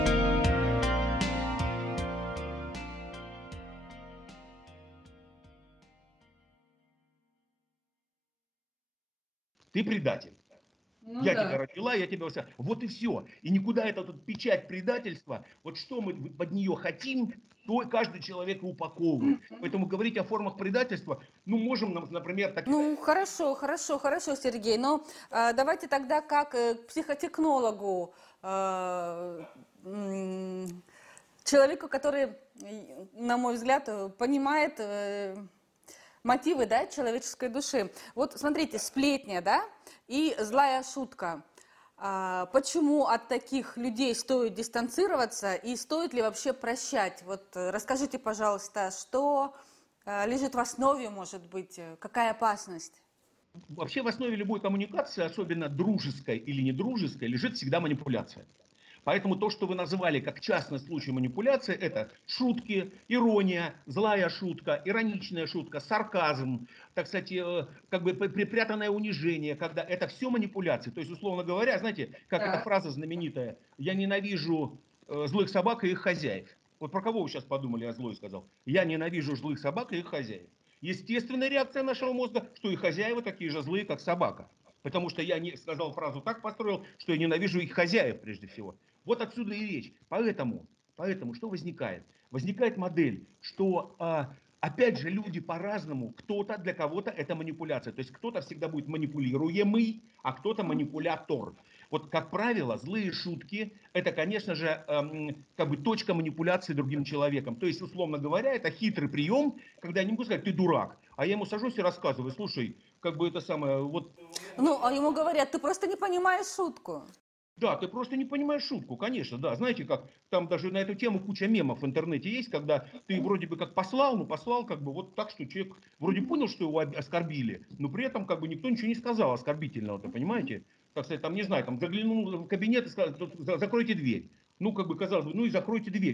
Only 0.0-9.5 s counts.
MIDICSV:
0, 0, Header, 1, 5, 480
1, 0, Start_track
1, 0, Tempo, 769231
1, 277, Time_signature, 4, 2, 24, 8
1, 5959, End_track
2, 0, Start_track
2, 0, Title_t, "Analog synth pad"
2, 0, Program_c, 0, 89
2, 0, Note_on_c, 0, 60, 80
2, 0, Note_on_c, 0, 70, 73
2, 0, Note_on_c, 0, 75, 63
2, 0, Note_on_c, 0, 77, 78
2, 252, Note_off_c, 0, 70, 0
2, 253, Note_off_c, 0, 60, 0
2, 254, Note_off_c, 0, 77, 0
2, 260, Note_off_c, 0, 75, 0
2, 275, Note_on_c, 0, 77, 79
2, 276, Note_on_c, 0, 60, 75
2, 277, Note_on_c, 0, 74, 68
2, 278, Note_on_c, 0, 70, 73
2, 2178, Note_off_c, 0, 74, 0
2, 2179, Note_off_c, 0, 70, 0
2, 2198, Note_on_c, 0, 70, 63
2, 2199, Note_on_c, 0, 75, 67
2, 4091, Note_off_c, 0, 60, 0
2, 4091, Note_off_c, 0, 77, 0
2, 4098, Note_off_c, 0, 70, 0
2, 4099, Note_off_c, 0, 75, 0
2, 5959, End_track
3, 0, Start_track
3, 0, Title_t, "Clean electric guitar"
3, 0, Program_c, 1, 27
3, 0, Note_on_c, 1, 41, 68
3, 0, Note_on_c, 1, 51, 54
3, 0, Note_on_c, 1, 63, 54
3, 38, Note_on_c, 1, 58, 48
3, 274, Note_off_c, 1, 41, 0
3, 277, Note_on_c, 1, 46, 72
3, 324, Note_off_c, 1, 63, 0
3, 325, Note_off_c, 1, 51, 0
3, 513, Note_off_c, 1, 58, 0
3, 515, Note_on_c, 1, 60, 55
3, 758, Note_on_c, 1, 62, 52
3, 998, Note_on_c, 1, 53, 50
3, 1232, Note_off_c, 1, 60, 0
3, 1234, Note_on_c, 1, 60, 48
3, 1473, Note_off_c, 1, 53, 0
3, 1475, Note_on_c, 1, 53, 53
3, 1713, Note_off_c, 1, 62, 0
3, 1720, Note_on_c, 1, 62, 56
3, 1954, Note_off_c, 1, 60, 0
3, 1956, Note_on_c, 1, 60, 52
3, 2193, Note_off_c, 1, 46, 0
3, 2195, Note_on_c, 1, 41, 65
3, 2247, Note_off_c, 1, 62, 0
3, 2430, Note_off_c, 1, 60, 0
3, 2433, Note_on_c, 1, 58, 52
3, 2674, Note_on_c, 1, 60, 56
3, 2911, Note_off_c, 1, 53, 0
3, 2914, Note_on_c, 1, 51, 52
3, 3150, Note_off_c, 1, 58, 0
3, 3152, Note_on_c, 1, 58, 46
3, 3391, Note_off_c, 1, 51, 0
3, 3394, Note_on_c, 1, 51, 50
3, 3633, Note_off_c, 1, 60, 0
3, 3635, Note_on_c, 1, 60, 53
3, 3872, Note_off_c, 1, 58, 0
3, 3875, Note_on_c, 1, 58, 53
3, 4379, Note_off_c, 1, 41, 0
3, 4476, Note_off_c, 1, 51, 0
3, 4476, Note_off_c, 1, 58, 0
3, 4476, Note_off_c, 1, 60, 0
3, 5959, End_track
4, 0, Start_track
4, 0, Title_t, "Analog synth bass"
4, 0, Program_c, 2, 38
4, 35, Note_on_c, 2, 29, 96
4, 247, Note_off_c, 2, 29, 0
4, 279, Note_on_c, 2, 34, 98
4, 489, Note_off_c, 2, 34, 0
4, 515, Note_on_c, 2, 34, 89
4, 727, Note_off_c, 2, 34, 0
4, 752, Note_on_c, 2, 34, 90
4, 965, Note_off_c, 2, 34, 0
4, 999, Note_on_c, 2, 46, 90
4, 1209, Note_off_c, 2, 46, 0
4, 1235, Note_on_c, 2, 34, 94
4, 1447, Note_off_c, 2, 34, 0
4, 1473, Note_on_c, 2, 38, 86
4, 1686, Note_off_c, 2, 38, 0
4, 1712, Note_on_c, 2, 34, 98
4, 1925, Note_off_c, 2, 34, 0
4, 1951, Note_on_c, 2, 34, 92
4, 2165, Note_off_c, 2, 34, 0
4, 2196, Note_on_c, 2, 29, 106
4, 2408, Note_off_c, 2, 29, 0
4, 2434, Note_on_c, 2, 29, 86
4, 2646, Note_off_c, 2, 29, 0
4, 2673, Note_on_c, 2, 29, 82
4, 2886, Note_off_c, 2, 29, 0
4, 2916, Note_on_c, 2, 41, 93
4, 3128, Note_off_c, 2, 41, 0
4, 3155, Note_on_c, 2, 29, 90
4, 3367, Note_off_c, 2, 29, 0
4, 3399, Note_on_c, 2, 31, 84
4, 3609, Note_off_c, 2, 31, 0
4, 3638, Note_on_c, 2, 29, 89
4, 3849, Note_off_c, 2, 29, 0
4, 3874, Note_on_c, 2, 29, 89
4, 4087, Note_off_c, 2, 29, 0
4, 5959, End_track
5, 0, Start_track
5, 0, Title_t, "Drums"
5, 40, Note_on_c, 9, 42, 42
5, 103, Note_off_c, 9, 42, 0
5, 277, Note_on_c, 9, 36, 94
5, 278, Note_on_c, 9, 42, 57
5, 340, Note_off_c, 9, 36, 0
5, 340, Note_off_c, 9, 42, 0
5, 519, Note_on_c, 9, 42, 41
5, 581, Note_off_c, 9, 42, 0
5, 756, Note_on_c, 9, 38, 110
5, 759, Note_on_c, 9, 42, 68
5, 818, Note_off_c, 9, 38, 0
5, 821, Note_off_c, 9, 42, 0
5, 994, Note_on_c, 9, 42, 49
5, 997, Note_on_c, 9, 36, 82
5, 1056, Note_off_c, 9, 42, 0
5, 1059, Note_off_c, 9, 36, 0
5, 1234, Note_on_c, 9, 36, 64
5, 1236, Note_on_c, 9, 42, 66
5, 1297, Note_off_c, 9, 36, 0
5, 1298, Note_off_c, 9, 42, 0
5, 1478, Note_on_c, 9, 42, 41
5, 1541, Note_off_c, 9, 42, 0
5, 1714, Note_on_c, 9, 38, 87
5, 1718, Note_on_c, 9, 42, 54
5, 1776, Note_off_c, 9, 38, 0
5, 1780, Note_off_c, 9, 42, 0
5, 1960, Note_on_c, 9, 42, 39
5, 2022, Note_off_c, 9, 42, 0
5, 2196, Note_on_c, 9, 36, 87
5, 2196, Note_on_c, 9, 42, 64
5, 2259, Note_off_c, 9, 36, 0
5, 2259, Note_off_c, 9, 42, 0
5, 2439, Note_on_c, 9, 42, 34
5, 2502, Note_off_c, 9, 42, 0
5, 2676, Note_on_c, 9, 38, 101
5, 2680, Note_on_c, 9, 42, 63
5, 2739, Note_off_c, 9, 38, 0
5, 2742, Note_off_c, 9, 42, 0
5, 2916, Note_on_c, 9, 42, 46
5, 2978, Note_off_c, 9, 42, 0
5, 3155, Note_on_c, 9, 36, 65
5, 3158, Note_on_c, 9, 42, 67
5, 3217, Note_off_c, 9, 36, 0
5, 3220, Note_off_c, 9, 42, 0
5, 3397, Note_on_c, 9, 36, 71
5, 3398, Note_on_c, 9, 42, 39
5, 3459, Note_off_c, 9, 36, 0
5, 3461, Note_off_c, 9, 42, 0
5, 3633, Note_on_c, 9, 38, 81
5, 3637, Note_on_c, 9, 42, 61
5, 3696, Note_off_c, 9, 38, 0
5, 3699, Note_off_c, 9, 42, 0
5, 3878, Note_on_c, 9, 42, 38
5, 3940, Note_off_c, 9, 42, 0
5, 5959, End_track
0, 0, End_of_file